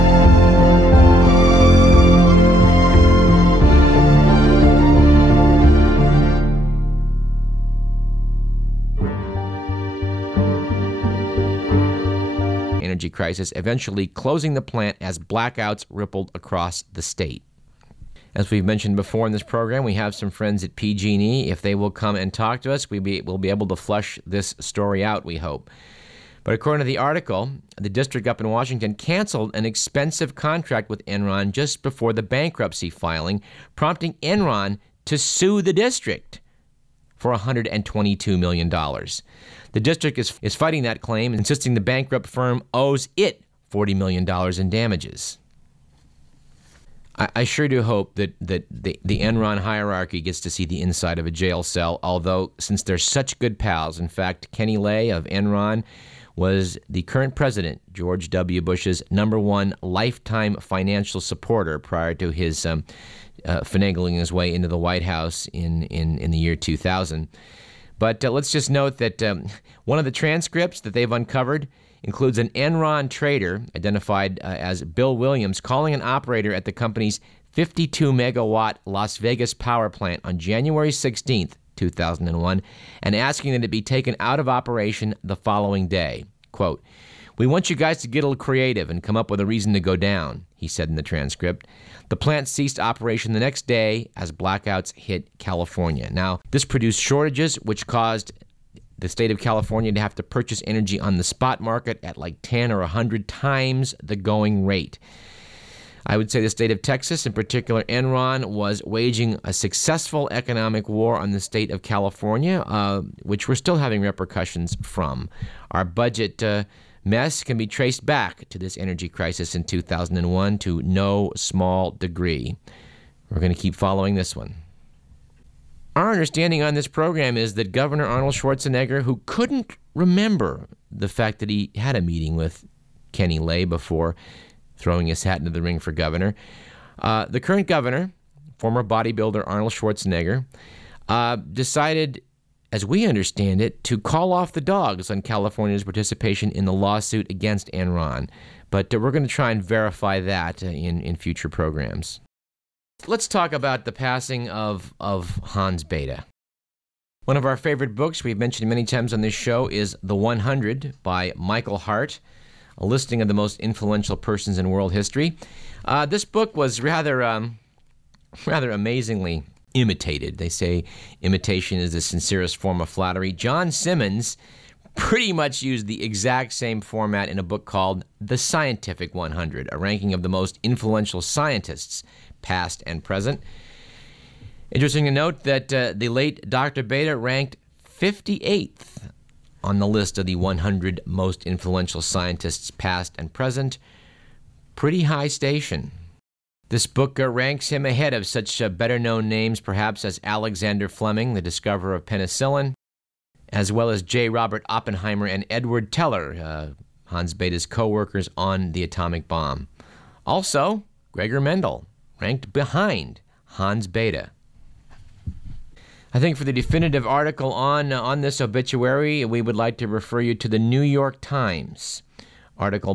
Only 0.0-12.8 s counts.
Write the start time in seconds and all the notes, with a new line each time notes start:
Already playing: F1 F2 F3 C4 A4 F5 A5
0.24 F2 F3 A3 F4 C5, taiko
0.58 F3 C4 A4 F5, taiko low-mid
0.91 F2 F3 A3 F4 C5 G5 A5, taiko
1.25 F3 C4 A4 F5 D6, taiko low-mid
1.60 F2 A3 F4 C5
1.93 F2 F3 C4 A4 F5, taiko
2.26 F2 A3 F4 C5 C6, taiko low-mid
2.60 F2 F3 C4 A4 F5, taiko low-mid
2.94 F2 F3 A3 F4 C5, taiko
3.27 F3 C4 A4 F5, taiko low-mid
3.61 D1 D2 D3 F3 D4 F4 D5 A5, taiko
3.95 D3 F3 A3 D4 A4 F5, taiko low-mid
4.29 D2 D3 D4 F4 D5 G5
4.62 D2 D3 F3 D4 A4 F5, taiko
4.79 A#5
4.97 D2 D3 F4 D5 A5, taiko low-mid
5.30 D2 F3 D4 F4 A4 F5, taiko low-mid
5.64 D2 D3 F4 D5 G5, taiko
5.98 D3 F3 A3 D4 A4 F5, taiko low-mid
6.15 G5
9.01 G1 G2 D3 G3 A#3 D4 G4 A#4 D5, taiko
9.34 G2 G5
9.69 G2
10.02 G2
10.36 G1 G2 D3 G3 D5
10.69 G1 G2 A#3
11.03 G1 G2 G3 A#3
11.37 G1 G2 A#3 G4
11.70 G1 G2 D3 G3
12.05 G2
12.38 G2 F5
12.72 G2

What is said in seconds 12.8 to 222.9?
energy crisis, eventually closing the plant as blackouts rippled across the state. As we've mentioned before in this program, we have some friends at PG&E. If they will come and talk to us, we will be able to flush this story out, we hope. But according to the article, the district up in Washington canceled an expensive contract with Enron just before the bankruptcy filing, prompting Enron to sue the district for $122 million. The district is, is fighting that claim, insisting the bankrupt firm owes it $40 million in damages. I, I sure do hope that, that the, the Enron hierarchy gets to see the inside of a jail cell, although, since they're such good pals, in fact, Kenny Lay of Enron was the current president, George W. Bush's number one lifetime financial supporter prior to his um, uh, finagling his way into the White House in, in, in the year 2000. But uh, let's just note that um, one of the transcripts that they've uncovered includes an Enron trader identified uh, as Bill Williams calling an operator at the company's 52 megawatt Las Vegas power plant on January 16th, 2001, and asking that it be taken out of operation the following day. Quote, We want you guys to get a little creative and come up with a reason to go down, he said in the transcript. The plant ceased operation the next day as blackouts hit California. Now, this produced shortages, which caused the state of California to have to purchase energy on the spot market at like 10 or 100 times the going rate. I would say the state of Texas, in particular Enron, was waging a successful economic war on the state of California, uh, which we're still having repercussions from. Our budget uh, mess can be traced back to this energy crisis in 2001 to no small degree. We're going to keep following this one. Our understanding on this program is that Governor Arnold Schwarzenegger, who couldn't remember the fact that he had a meeting with Kenny Lay before throwing his hat into the ring for governor, uh, the current governor, former bodybuilder Arnold Schwarzenegger, uh, decided, as we understand it, to call off the dogs on California's participation in the lawsuit against Enron. But uh, we're going to try and verify that uh, in, in future programs. Let's talk about the passing of, of Hans Bethe. One of our favorite books we've mentioned many times on this show is The 100 by Michael Hart, a listing of the most influential persons in world history. Uh, this book was rather, um, rather amazingly imitated. They say imitation is the sincerest form of flattery. John Simmons pretty much used the exact same format in a book called The Scientific 100, a ranking of the most influential scientists past and present. Interesting to note that uh, the late Dr. Bethe ranked 58th on the list of the 100 most influential scientists past and present. Pretty high station. This book ranks him ahead of such uh, better known names perhaps as Alexander Fleming, the discoverer of penicillin, as well as J. Robert Oppenheimer and Edward Teller, uh, Hans Bethe's co workers on the atomic bomb. Also, Gregor Mendel, ranked behind Hans Bethe. I think for the definitive article on, uh, on this obituary, we would like to refer you to the New York Times article